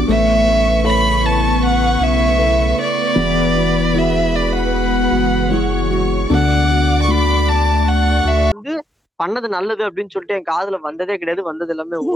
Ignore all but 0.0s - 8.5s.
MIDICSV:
0, 0, Header, 1, 7, 480
1, 0, Start_track
1, 0, Key_signature, 2, "major"
1, 0, Tempo, 777202
1, 49, Time_signature, 4, 2, 24, 8
1, 5261, End_track
2, 0, Start_track
2, 0, Title_t, "Violin section"
2, 0, Program_c, 0, 48
2, 50, Note_on_c, 0, 71, 99
2, 50, Note_on_c, 0, 85, 105
2, 1932, Note_off_c, 0, 71, 0
2, 1932, Note_off_c, 0, 85, 0
2, 1955, Note_on_c, 0, 71, 94
2, 1955, Note_on_c, 0, 83, 97
2, 3380, Note_off_c, 0, 71, 0
2, 3380, Note_off_c, 0, 83, 0
2, 3412, Note_on_c, 0, 85, 80
2, 3413, Note_on_c, 0, 73, 72
2, 3886, Note_off_c, 0, 85, 0
2, 3887, Note_off_c, 0, 73, 0
2, 3892, Note_on_c, 0, 74, 80
2, 3893, Note_on_c, 0, 86, 96
2, 4835, Note_off_c, 0, 74, 0
2, 4836, Note_off_c, 0, 86, 0
2, 4850, Note_on_c, 0, 74, 84
2, 4851, Note_on_c, 0, 85, 95
2, 5261, Note_off_c, 0, 74, 0
2, 5261, Note_off_c, 0, 85, 0
2, 5261, End_track
3, 0, Start_track
3, 0, Title_t, "Violin"
3, 0, Program_c, 1, 40
3, 67, Note_on_c, 1, 76, 114
3, 509, Note_off_c, 1, 76, 0
3, 538, Note_on_c, 1, 83, 114
3, 777, Note_on_c, 1, 81, 99
3, 786, Note_off_c, 1, 83, 0
3, 1008, Note_off_c, 1, 81, 0
3, 1018, Note_on_c, 1, 78, 96
3, 1255, Note_on_c, 1, 76, 102
3, 1264, Note_off_c, 1, 78, 0
3, 1725, Note_off_c, 1, 76, 0
3, 1736, Note_on_c, 1, 74, 100
3, 2457, Note_on_c, 1, 76, 89
3, 2467, Note_off_c, 1, 74, 0
3, 2691, Note_on_c, 1, 74, 79
3, 2700, Note_off_c, 1, 76, 0
3, 2805, Note_off_c, 1, 74, 0
3, 2812, Note_on_c, 1, 78, 81
3, 3632, Note_off_c, 1, 78, 0
3, 3917, Note_on_c, 1, 78, 108
3, 4320, Note_off_c, 1, 78, 0
3, 4337, Note_on_c, 1, 85, 76
3, 4389, Note_on_c, 1, 83, 103
3, 4398, Note_off_c, 1, 85, 0
3, 4624, Note_on_c, 1, 81, 97
3, 4633, Note_off_c, 1, 83, 0
3, 4868, Note_on_c, 1, 78, 99
3, 4877, Note_off_c, 1, 81, 0
3, 5111, Note_on_c, 1, 76, 105
3, 5120, Note_off_c, 1, 78, 0
3, 5261, Note_off_c, 1, 76, 0
3, 5261, End_track
4, 0, Start_track
4, 0, Title_t, "Felt piano"
4, 0, Program_c, 2, 0
4, 0, Control_c, 2, 64, 127
4, 0, Note_on_c, 2, 66, 53
4, 47, Note_on_c, 2, 57, 78
4, 59, Control_c, 2, 64, 0
4, 62, Note_off_c, 2, 66, 0
4, 150, Control_c, 2, 64, 127
4, 517, Note_on_c, 2, 69, 51
4, 519, Note_on_c, 2, 71, 44
4, 521, Note_on_c, 2, 73, 57
4, 982, Note_off_c, 2, 69, 0
4, 984, Note_off_c, 2, 71, 0
4, 985, Note_off_c, 2, 73, 0
4, 1470, Note_on_c, 2, 69, 50
4, 1473, Note_on_c, 2, 76, 57
4, 1474, Note_on_c, 2, 71, 43
4, 1931, Note_off_c, 2, 57, 0
4, 1938, Note_off_c, 2, 69, 0
4, 1940, Note_off_c, 2, 71, 0
4, 1940, Note_off_c, 2, 76, 0
4, 1948, Note_on_c, 2, 52, 71
4, 1964, Control_c, 2, 64, 0
4, 2067, Control_c, 2, 64, 127
4, 2430, Note_on_c, 2, 64, 44
4, 2433, Note_on_c, 2, 66, 41
4, 2435, Note_on_c, 2, 68, 52
4, 2901, Note_off_c, 2, 64, 0
4, 2903, Note_off_c, 2, 66, 0
4, 2903, Note_off_c, 2, 68, 0
4, 3400, Note_on_c, 2, 64, 49
4, 3402, Note_on_c, 2, 66, 42
4, 3405, Note_on_c, 2, 68, 51
4, 3864, Note_off_c, 2, 52, 0
4, 3875, Note_off_c, 2, 64, 0
4, 3876, Note_off_c, 2, 66, 0
4, 3878, Note_off_c, 2, 68, 0
4, 3890, Note_on_c, 2, 50, 69
4, 3900, Control_c, 2, 64, 0
4, 3996, Control_c, 2, 64, 127
4, 4368, Note_on_c, 2, 57, 45
4, 4372, Note_on_c, 2, 66, 49
4, 4373, Note_on_c, 2, 62, 41
4, 4836, Note_off_c, 2, 57, 0
4, 4838, Note_off_c, 2, 66, 0
4, 4839, Note_off_c, 2, 62, 0
4, 5261, Note_off_c, 2, 50, 0
4, 5261, End_track
5, 0, Start_track
5, 0, Title_t, "Nylon-string guitar"
5, 0, Program_c, 3, 24
5, 53, Note_on_c, 3, 57, 77
5, 57, Note_on_c, 3, 61, 93
5, 61, Note_on_c, 3, 64, 87
5, 64, Note_on_c, 3, 71, 96
5, 280, Note_off_c, 3, 71, 0
5, 288, Note_off_c, 3, 64, 0
5, 288, Note_on_c, 3, 71, 59
5, 289, Note_off_c, 3, 57, 0
5, 291, Note_off_c, 3, 61, 0
5, 295, Note_on_c, 3, 64, 59
5, 304, Note_on_c, 3, 61, 54
5, 517, Note_on_c, 3, 57, 54
5, 520, Note_off_c, 3, 61, 0
5, 523, Note_off_c, 3, 64, 0
5, 525, Note_off_c, 3, 71, 0
5, 527, Note_on_c, 3, 61, 68
5, 530, Note_on_c, 3, 64, 62
5, 538, Note_on_c, 3, 71, 72
5, 1230, Note_off_c, 3, 71, 0
5, 1232, Note_on_c, 3, 71, 57
5, 1236, Note_off_c, 3, 57, 0
5, 1238, Note_off_c, 3, 64, 0
5, 1240, Note_on_c, 3, 64, 53
5, 1241, Note_off_c, 3, 61, 0
5, 1251, Note_on_c, 3, 61, 42
5, 1472, Note_off_c, 3, 61, 0
5, 1473, Note_on_c, 3, 57, 59
5, 1474, Note_off_c, 3, 71, 0
5, 1479, Note_off_c, 3, 64, 0
5, 1480, Note_on_c, 3, 61, 59
5, 1485, Note_on_c, 3, 64, 63
5, 1490, Note_on_c, 3, 71, 71
5, 1703, Note_off_c, 3, 71, 0
5, 1711, Note_on_c, 3, 71, 49
5, 1714, Note_off_c, 3, 64, 0
5, 1715, Note_off_c, 3, 57, 0
5, 1718, Note_off_c, 3, 61, 0
5, 1722, Note_on_c, 3, 64, 43
5, 1946, Note_on_c, 3, 52, 80
5, 1949, Note_off_c, 3, 64, 0
5, 1951, Note_on_c, 3, 56, 79
5, 1952, Note_on_c, 3, 59, 80
5, 1953, Note_off_c, 3, 71, 0
5, 1957, Note_on_c, 3, 64, 84
5, 1961, Note_on_c, 3, 66, 96
5, 2182, Note_off_c, 3, 66, 0
5, 2190, Note_on_c, 3, 66, 60
5, 2191, Note_off_c, 3, 52, 0
5, 2192, Note_off_c, 3, 64, 0
5, 2194, Note_off_c, 3, 56, 0
5, 2194, Note_off_c, 3, 59, 0
5, 2200, Note_on_c, 3, 64, 49
5, 2207, Note_on_c, 3, 59, 52
5, 2427, Note_on_c, 3, 56, 59
5, 2428, Note_off_c, 3, 59, 0
5, 2433, Note_off_c, 3, 66, 0
5, 2434, Note_off_c, 3, 64, 0
5, 2436, Note_on_c, 3, 59, 53
5, 2442, Note_on_c, 3, 64, 62
5, 2445, Note_on_c, 3, 66, 64
5, 3154, Note_off_c, 3, 66, 0
5, 3157, Note_off_c, 3, 64, 0
5, 3157, Note_on_c, 3, 66, 57
5, 3158, Note_off_c, 3, 56, 0
5, 3162, Note_off_c, 3, 59, 0
5, 3164, Note_on_c, 3, 64, 43
5, 3173, Note_on_c, 3, 59, 47
5, 3398, Note_on_c, 3, 56, 62
5, 3399, Note_off_c, 3, 59, 0
5, 3403, Note_off_c, 3, 66, 0
5, 3404, Note_off_c, 3, 64, 0
5, 3407, Note_on_c, 3, 59, 69
5, 3412, Note_on_c, 3, 64, 65
5, 3419, Note_on_c, 3, 66, 72
5, 3640, Note_off_c, 3, 66, 0
5, 3646, Note_off_c, 3, 56, 0
5, 3647, Note_on_c, 3, 66, 55
5, 3650, Note_off_c, 3, 59, 0
5, 3652, Note_off_c, 3, 64, 0
5, 3659, Note_on_c, 3, 64, 47
5, 3668, Note_on_c, 3, 59, 41
5, 3891, Note_off_c, 3, 66, 0
5, 3891, Note_on_c, 3, 50, 74
5, 3895, Note_on_c, 3, 57, 78
5, 3897, Note_off_c, 3, 64, 0
5, 3901, Note_on_c, 3, 66, 77
5, 3902, Note_off_c, 3, 59, 0
5, 3903, Note_on_c, 3, 69, 82
5, 4125, Note_off_c, 3, 69, 0
5, 4132, Note_on_c, 3, 69, 51
5, 4134, Note_off_c, 3, 50, 0
5, 4135, Note_off_c, 3, 66, 0
5, 4136, Note_off_c, 3, 57, 0
5, 4142, Note_on_c, 3, 66, 53
5, 4372, Note_on_c, 3, 57, 54
5, 4374, Note_off_c, 3, 69, 0
5, 4375, Note_off_c, 3, 66, 0
5, 4383, Note_on_c, 3, 66, 59
5, 4388, Note_on_c, 3, 69, 58
5, 5078, Note_off_c, 3, 69, 0
5, 5086, Note_on_c, 3, 69, 52
5, 5091, Note_off_c, 3, 57, 0
5, 5093, Note_off_c, 3, 66, 0
5, 5096, Note_on_c, 3, 66, 48
5, 5261, Note_off_c, 3, 66, 0
5, 5261, Note_off_c, 3, 69, 0
5, 5261, End_track
6, 0, Start_track
6, 0, Title_t, "Ambient pad"
6, 0, Program_c, 4, 92
6, 0, Note_on_c, 4, 59, 78
6, 45, Note_on_c, 4, 57, 80
6, 47, Note_on_c, 4, 64, 94
6, 50, Note_on_c, 4, 49, 85
6, 1935, Note_off_c, 4, 57, 0
6, 1936, Note_off_c, 4, 64, 0
6, 1938, Note_off_c, 4, 49, 0
6, 1948, Note_on_c, 4, 56, 74
6, 1951, Note_on_c, 4, 52, 83
6, 1951, Note_on_c, 4, 66, 92
6, 3869, Note_off_c, 4, 56, 0
6, 3869, Note_off_c, 4, 59, 0
6, 3870, Note_off_c, 4, 52, 0
6, 3870, Note_off_c, 4, 66, 0
6, 3889, Note_on_c, 4, 62, 80
6, 3892, Note_on_c, 4, 50, 80
6, 3894, Note_on_c, 4, 57, 71
6, 3895, Note_on_c, 4, 78, 89
6, 5261, Note_off_c, 4, 50, 0
6, 5261, Note_off_c, 4, 57, 0
6, 5261, Note_off_c, 4, 62, 0
6, 5261, Note_off_c, 4, 78, 0
6, 5261, End_track
7, 0, Start_track
7, 0, Title_t, "Sub bass"
7, 0, Program_c, 5, 38
7, 51, Note_on_c, 5, 33, 108
7, 1216, Note_off_c, 5, 33, 0
7, 1235, Note_on_c, 5, 35, 90
7, 1690, Note_off_c, 5, 35, 0
7, 1954, Note_on_c, 5, 28, 101
7, 3136, Note_off_c, 5, 28, 0
7, 3159, Note_on_c, 5, 30, 84
7, 3866, Note_off_c, 5, 30, 0
7, 3891, Note_on_c, 5, 38, 96
7, 5067, Note_off_c, 5, 38, 0
7, 5091, Note_on_c, 5, 38, 86
7, 5261, Note_off_c, 5, 38, 0
7, 5261, End_track
0, 0, End_of_file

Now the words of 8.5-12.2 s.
வந்து பண்ணது நல்லது அப்படின்னு சொல்லிட்டு என் காதுல வந்ததே கிடையாது. வந்தது எல்லாமே